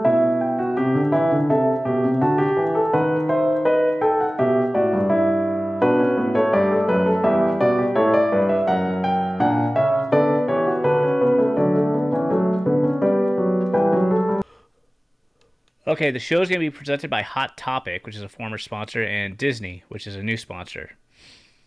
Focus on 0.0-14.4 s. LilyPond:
<<
  \new Staff \with { instrumentName = "Grand piano" } { \time 4/4 \key e \minor \tempo 4 = 83 << { e''8 g''4. e''4 a''4 | fis''8 e''8 dis''8 g''16 fis''16 e''8 d''4. | b'8. cis''16 d''8 b'8 e''8 d''8 cis''16 d''8 e''16 | fis''8 g''8 fis''8 e''8 d''8 cis''8 b'4 |
d''2 d''4 g''4 | } \\ { e'8. fis'16 g'8 e'8 a'8 g'8 fis'16 g'8 a'16 | b'8 c''8 b'8 a'8 g'8 fis'8 e'4 | fis'4 g'16 a'16 r16 a'16 g'8 fis'16 g'16 a'8 b'8 | ais'2 a'8 g'16 fis'4~ fis'16 |
a'2 g'4 b'8 a'8 | } >> }
  \new Staff \with { instrumentName = "Grand piano" } { \clef bass \time 4/4 \key e \minor << { r1 | r1 | d'16 cis'16 b16 a4~ a16 g4 e'4~ | e'4 d'8 cis'8 b4 d'16 cis'16 b16 a16 |
fis16 a16 b16 cis'16 a8 b16 cis'16 b4 g4 | } \\ { b,4 c16 d16 e16 d16 c8 b,16 c16 d8 e8 | dis2 b,8 a,16 g,4~ g,16 | b,8 a,8 g,8 fis,8 e,8 b,8 a,8 g,8 | fis,4 ais,8 cis8 d8 e8 d8 cis8 |
d8. e16 fis8 d8 g8 fis8 e16 fis8 g16 | } >> }
>>